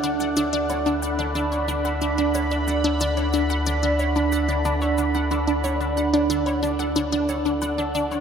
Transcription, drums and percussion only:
0.04 low woodblock, shaker
0.20 shaker
0.36 shaker
0.53 shaker
0.70 low woodblock, shaker
0.86 shaker
1.02 shaker
1.19 low woodblock, shaker
1.35 shaker
1.52 shaker
1.68 shaker
1.85 low woodblock, shaker
2.01 shaker
2.18 shaker
2.34 low woodblock, shaker
2.51 shaker
2.67 shaker
2.84 shaker
3.00 low woodblock, shaker
3.17 shaker
3.33 shaker
3.50 low woodblock, shaker
3.66 shaker
3.83 shaker
3.99 shaker
4.16 low woodblock, shaker
4.32 shaker
4.49 shaker
4.65 low woodblock, shaker
4.81 shaker
4.98 shaker
5.15 shaker
5.31 low woodblock, shaker
5.47 shaker
5.64 shaker
5.81 low woodblock, shaker
5.97 shaker
6.14 shaker
6.30 shaker
6.47 low woodblock, shaker
6.63 shaker
6.79 shaker
6.96 low woodblock, shaker
7.12 shaker
7.29 shaker
7.45 shaker
7.62 low woodblock, shaker
7.78 shaker
7.95 shaker
8.11 low woodblock, shaker

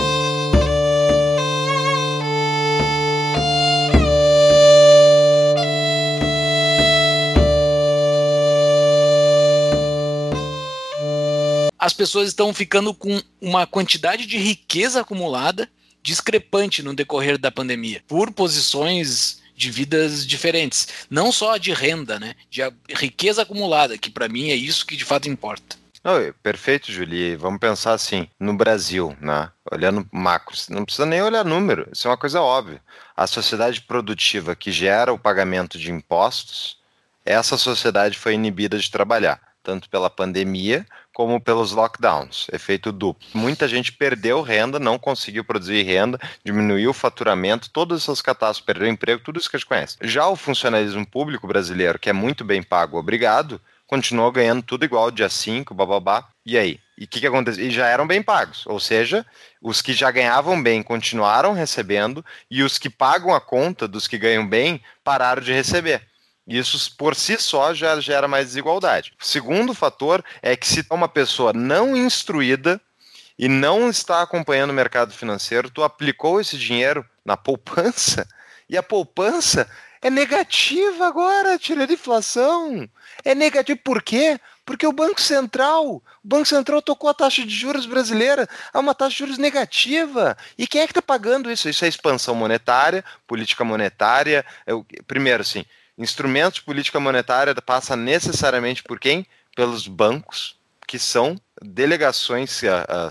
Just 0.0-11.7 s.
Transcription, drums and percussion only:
0.53 frame drum
1.09 frame drum
2.80 frame drum
3.37 frame drum
3.94 frame drum
4.50 frame drum
6.21 frame drum
6.78 frame drum
7.36 frame drum
9.72 frame drum
10.32 frame drum

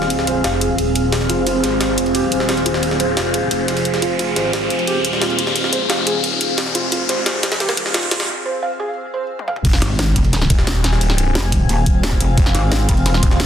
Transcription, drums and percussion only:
0.02 snare
0.10 closed hi-hat, ride
0.19 snare
0.27 closed hi-hat, ride
0.44 snare, closed hi-hat, ride
0.61 closed hi-hat, ride
0.78 closed hi-hat, ride
0.95 closed hi-hat, ride
1.12 snare, closed hi-hat, open hi-hat
1.21 snare
1.29 closed hi-hat, ride
1.47 closed hi-hat, ride
1.64 snare, closed hi-hat, ride
1.81 snare, closed hi-hat, ride
1.98 closed hi-hat, ride
2.06 ride
2.15 closed hi-hat, ride
2.32 closed hi-hat, ride
2.40 snare
2.49 snare, closed hi-hat, ride
2.57 ride
2.66 closed hi-hat, ride
2.74 snare
2.83 closed hi-hat, ride
2.91 snare
3.00 closed hi-hat, ride
3.17 snare, closed hi-hat, ride
3.34 closed hi-hat, ride
3.51 closed hi-hat, ride
3.68 snare, closed hi-hat, ride
3.77 ride
3.85 closed hi-hat
3.94 snare, ride
4.02 closed hi-hat, ride
4.19 closed hi-hat, ride
4.36 snare, closed hi-hat, ride
4.53 snare, closed hi-hat, ride
4.70 closed hi-hat, ride
4.79 ride
4.87 closed hi-hat, ride
5.05 closed hi-hat, ride
5.13 snare
5.22 snare, closed hi-hat, ride
5.30 ride
5.39 closed hi-hat, ride
5.47 snare
5.56 closed hi-hat, ride
5.64 snare
5.73 closed hi-hat, ride
5.90 snare, closed hi-hat, ride
6.07 closed hi-hat, ride
6.24 closed hi-hat, ride
6.41 closed hi-hat, ride
6.58 snare, closed hi-hat, open hi-hat
6.66 snare
6.75 closed hi-hat, ride
6.92 closed hi-hat, ride
7.09 snare, closed hi-hat, ride
7.26 snare, closed hi-hat, ride
7.43 snare, closed hi-hat, ride
7.52 snare, ride
7.60 snare, closed hi-hat, ride
7.69 snare, ride
7.77 closed hi-hat, ride
7.86 snare
7.94 snare, closed hi-hat, ride
8.03 ride
8.11 snare, closed hi-hat, ride
8.20 snare, ride
9.39 high tom
9.48 mid tom
9.56 mid tom
9.65 kick, closed hi-hat, crash, ride
9.73 snare
9.82 snare, closed hi-hat, ride
9.99 snare, closed hi-hat, ride
10.16 kick, closed hi-hat, ride
10.25 ride
10.33 snare, closed hi-hat, ride
10.42 snare
10.50 kick, closed hi-hat, ride
10.59 snare
10.67 snare, closed hi-hat, ride
10.76 ride
10.84 snare, closed hi-hat, ride
10.93 snare
11.01 closed hi-hat, ride
11.10 snare
11.18 closed hi-hat, ride
11.35 snare, closed hi-hat, ride
11.52 kick, closed hi-hat, ride
11.69 closed hi-hat, ride
11.86 kick, closed hi-hat
12.03 snare, closed hi-hat, ride
12.12 kick, snare
12.20 closed hi-hat, ride
12.38 kick, closed hi-hat, ride
12.46 snare
12.55 snare, closed hi-hat, ride
12.72 snare, closed hi-hat, ride
12.89 kick, closed hi-hat, ride
12.97 ride
13.06 snare, closed hi-hat, ride
13.14 snare
13.23 kick, closed hi-hat, ride
13.31 snare
13.40 snare, closed hi-hat, ride

